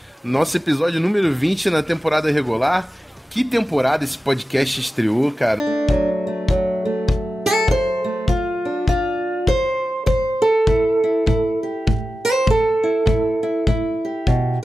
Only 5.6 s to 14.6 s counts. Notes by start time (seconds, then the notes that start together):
Already playing: D2 D4
5.67 A3
5.89 D2 F#3, kick
6.27 A3
6.48 D2 F#3, kick
6.85 A3
7.08 D2, kick
7.46 A4
7.67 D2 C5, kick
8.04 A3
8.28 D2 F4, kick
8.65 D4
8.88 D2 F4, kick
9.47 D2 C5, kick
10.06 A2 C5, kick
10.42 A4
10.67 A2 E4, kick
11.04 E4
11.26 A2 E4, kick
11.63 G4
11.87 A2, kick
12.25 C5
12.47 A2 A4, kick
12.84 E4
13.06 A2 E4, kick
13.43 E4
13.67 A2 E4, kick
14.05 G4
14.27 B2, kick